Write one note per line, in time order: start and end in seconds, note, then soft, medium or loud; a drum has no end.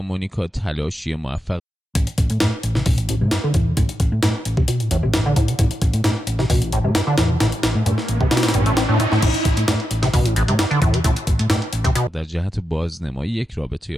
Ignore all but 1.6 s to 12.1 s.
1.95 2.04 A1 loud
1.95 2.02 A2 medium
1.95 kick loud
1.95 closed hi-hat medium
2.07 closed hi-hat soft
2.18 2.27 A1 medium
2.18 kick medium
2.18 closed hi-hat medium
2.30 2.38 A2 medium
2.30 closed hi-hat soft
2.40 2.47 G2 medium
2.40 2.50 A2 medium
2.40 snare loud
2.40 closed hi-hat medium
2.63 2.81 A1 medium
2.63 closed hi-hat medium
2.75 2.81 C3 medium
2.75 snare soft
2.86 3.23 A1 medium
2.86 3.00 B2 medium
2.86 kick loud
2.86 open hi-hat medium
2.98 3.07 A2 medium
2.98 closed hi-hat soft
3.09 3.16 A1 loud
3.09 closed hi-hat medium
3.21 3.29 A2 medium
3.21 3.27 C3 medium
3.31 3.38 G2 medium
3.31 snare loud
3.31 closed hi-hat medium
3.44 3.53 D3 medium
3.54 3.72 E2 medium
3.54 3.68 A2 medium
3.54 kick medium
3.54 closed hi-hat medium
3.66 3.72 C3 medium
3.77 3.86 A1 loud
3.77 3.84 A2 medium
3.77 kick loud
3.77 closed hi-hat medium
3.89 closed hi-hat soft
4.00 4.09 A1 medium
4.00 kick medium
4.00 closed hi-hat medium
4.12 4.20 A2 medium
4.23 4.29 G2 medium
4.23 4.32 A2 medium
4.23 snare loud
4.23 closed hi-hat medium
4.45 4.63 A1 medium
4.45 closed hi-hat medium
4.57 4.63 C3 medium
4.57 kick medium
4.68 4.81 B2 medium
4.68 closed hi-hat medium
4.80 4.89 A2 medium
4.80 closed hi-hat soft
4.91 4.97 A1 loud
4.91 5.00 E2 medium
4.91 closed hi-hat medium
5.03 5.32 A1 medium
5.03 5.09 C3 medium
5.14 5.20 G2 medium
5.14 snare loud
5.14 closed hi-hat medium
5.26 5.34 D3 loud
5.36 5.50 A2 medium
5.36 kick medium
5.36 closed hi-hat medium
5.48 5.54 C3 medium
5.48 closed hi-hat soft
5.59 5.68 A1 loud
5.59 5.66 A2 medium
5.59 kick loud
5.59 closed hi-hat medium
5.59 riser medium
5.71 closed hi-hat soft
5.82 5.91 A1 medium
5.82 kick medium
5.82 closed hi-hat medium
5.93 6.02 A2 medium
5.93 closed hi-hat soft
6.04 6.11 G2 medium
6.04 6.14 A2 medium
6.04 snare loud
6.04 closed hi-hat medium
6.27 6.45 A1 medium
6.27 closed hi-hat medium
6.39 6.45 C3 medium
6.39 snare soft
6.50 6.86 A1 loud
6.50 6.63 B2 medium
6.50 kick loud
6.50 open hi-hat medium
6.62 6.71 A2 medium
6.62 closed hi-hat soft
6.72 6.79 A1 loud
6.72 closed hi-hat medium
6.84 6.93 A2 medium
6.84 6.90 C3 medium
6.95 7.02 G2 medium
6.95 snare loud
6.95 closed hi-hat medium
7.07 7.16 D3 loud
7.18 7.36 E2 medium
7.18 7.31 A2 medium
7.18 snare loud
7.18 closed hi-hat medium
7.30 7.36 C3 medium
7.40 7.50 A1 loud
7.40 7.47 A2 medium
7.40 snare loud
7.40 closed hi-hat medium
7.52 closed hi-hat soft
7.63 7.72 A1 medium
7.63 snare loud
7.63 closed hi-hat medium
7.75 7.84 A2 medium
7.86 7.92 G2 medium
7.86 7.95 A2 medium
7.86 closed hi-hat medium
7.98 snare soft
8.08 8.27 A1 medium
8.08 closed hi-hat medium
8.20 8.27 C3 medium
8.20 kick medium
8.31 8.45 B2 medium
8.31 snare medium
8.31 closed hi-hat medium
8.37 snare medium
8.37 closed hi-hat medium
8.43 8.52 A2 medium
8.43 snare medium
8.43 closed hi-hat medium
8.48 snare medium
8.48 closed hi-hat medium
8.54 8.85 A1 medium
8.54 8.64 G2 medium
8.54 closed hi-hat medium
8.66 8.72 A2 loud
8.66 closed hi-hat soft
8.77 8.83 C4 medium
8.77 snare loud
8.77 closed hi-hat medium
8.88 8.98 A2 loud
8.88 8.97 A2 medium
9.00 9.06 A2 medium
9.00 closed hi-hat medium
9.12 9.18 A2 medium
9.12 9.20 A2 medium
9.12 snare soft
9.22 9.32 A1 loud
9.22 9.29 A2 medium
9.22 kick loud
9.22 closed hi-hat medium
9.22 crash medium
9.34 closed hi-hat soft
9.45 9.54 A1 medium
9.45 kick medium
9.45 closed hi-hat medium
9.57 9.65 A2 medium
9.57 closed hi-hat soft
9.57 closed hi-hat medium
9.68 9.74 G2 medium
9.68 9.77 A2 medium
9.68 snare loud
9.68 closed hi-hat medium
9.80 closed hi-hat soft
9.91 10.08 A1 medium
9.91 closed hi-hat medium
10.02 10.08 C3 medium
10.02 snare soft
10.02 closed hi-hat medium
10.13 10.50 A1 loud
10.13 10.27 B2 medium
10.13 kick loud
10.13 closed hi-hat medium
10.13 open hi-hat medium
10.25 10.34 A2 medium
10.25 closed hi-hat soft
10.36 10.43 A1 loud
10.36 closed hi-hat medium
10.48 10.57 A2 medium
10.48 10.54 C3 medium
10.48 closed hi-hat medium
10.59 10.65 G2 medium
10.59 snare loud
10.59 closed hi-hat medium
10.71 10.80 D3 loud
10.71 closed hi-hat soft
10.81 10.99 E2 medium
10.81 10.95 A2 medium
10.81 kick loud
10.81 closed hi-hat medium
10.93 10.99 C3 medium
10.93 closed hi-hat medium
11.04 11.14 A1 loud
11.04 11.11 A2 medium
11.04 kick loud
11.04 closed hi-hat medium
11.16 closed hi-hat soft
11.27 11.36 A1 medium
11.27 kick medium
11.27 closed hi-hat medium
11.39 11.47 A2 medium
11.39 closed hi-hat medium
11.50 11.56 G2 medium
11.50 11.59 A2 medium
11.50 snare loud
11.50 closed hi-hat medium
11.62 closed hi-hat soft
11.73 11.90 A1 medium
11.73 closed hi-hat medium
11.84 11.90 C3 medium
11.84 kick medium
11.84 closed hi-hat medium
11.95 12.07 B2 medium
11.95 closed hi-hat medium